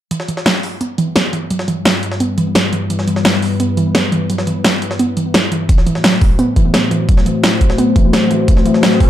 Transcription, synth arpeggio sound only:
0.11 0.15 E3 medium
0.28 0.32 E3 medium
0.46 0.53 E4 medium
0.81 0.87 B3 loud
0.98 1.02 E3 loud
1.16 1.22 B3 medium
1.33 1.43 E3 medium
1.50 1.55 F#3 medium
1.68 1.72 E3 medium
1.85 1.92 E4 medium
2.20 2.27 B3 loud
2.38 2.42 E3 loud
2.55 2.65 F#3 medium
2.73 2.77 E3 medium
2.90 2.94 E3 medium
3.07 3.12 E3 medium
3.25 3.32 E4 medium
3.60 3.67 B3 loud
3.77 3.81 E3 loud
3.95 4.01 B3 medium
4.12 4.22 E3 medium
4.30 4.34 F#3 medium
4.47 4.51 E3 medium
4.64 4.71 E4 medium
4.99 5.06 B3 loud
5.17 5.24 E3 medium
5.34 5.44 E4 medium
5.52 5.56 E3 medium
5.69 5.73 E3 medium
5.87 5.91 E3 medium
6.04 6.08 F#3 medium
6.39 6.46 B3 loud
6.56 6.60 E3 loud
6.74 6.80 B3 medium
6.91 7.01 E3 medium
7.09 7.13 F#3 medium
7.26 7.30 E3 medium
7.43 7.50 E4 medium
7.78 7.85 B3 loud
7.96 8.00 E3 loud
8.13 8.23 F#3 medium
8.31 8.35 E3 medium
8.48 8.52 E3 medium
8.66 8.70 E3 medium
8.83 8.87 F#3 medium

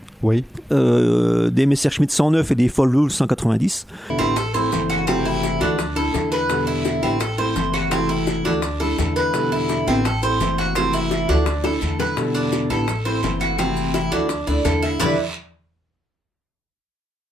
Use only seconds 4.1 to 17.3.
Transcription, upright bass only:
4.19 4.69 A1 medium
4.72 5.55 F#1 loud
5.60 6.10 D2 medium
6.14 6.97 E2 loud
7.02 7.52 A1 medium
7.56 8.39 F#1 medium
8.45 8.95 D2 medium
8.98 9.81 E2 medium
9.87 10.37 A1 medium
10.40 11.23 F#1 medium
11.29 11.78 D2 medium
11.82 12.65 E2 medium
12.70 13.20 A1 medium
13.23 14.06 F#1 medium
14.12 14.45 D2 medium
14.47 14.63 D2 medium
14.65 14.96 E2 medium
15.00 15.17 E2 loud

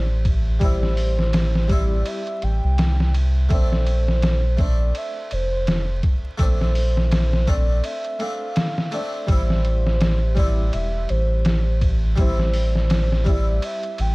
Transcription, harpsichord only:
0.00 0.57 G3 medium
0.00 0.58 C4 medium
0.00 0.59 E4 medium
0.59 1.65 G3 medium
0.59 1.66 C4 medium
0.59 1.67 E4 medium
1.68 3.46 G3 medium
1.68 3.47 C4 medium
1.68 3.48 E4 medium
3.49 4.54 A3 medium
3.49 4.55 C4 medium
3.49 4.56 D4 medium
4.57 6.35 A3 medium
4.57 6.36 C4 medium
4.57 6.37 D4 medium
6.38 7.43 A3 medium
6.38 7.44 C4 medium
6.38 7.45 D4 medium
7.47 8.17 A3 medium
7.47 8.17 C4 medium
7.47 8.18 D4 medium
8.19 8.88 A3 medium
8.19 8.89 C4 medium
8.19 8.89 D4 medium
8.92 9.25 A3 medium
8.92 9.25 C4 medium
8.92 9.25 D4 loud
9.27 10.32 G3 medium
9.27 10.33 C4 medium
9.27 10.34 E4 medium
10.35 12.13 G3 medium
10.35 12.14 C4 medium
10.35 12.15 E4 medium
12.16 13.22 G3 medium
12.16 13.22 C4 medium
12.16 13.23 E4 medium
13.24 14.14 G3 medium
13.24 14.14 C4 medium
13.24 14.14 E4 medium

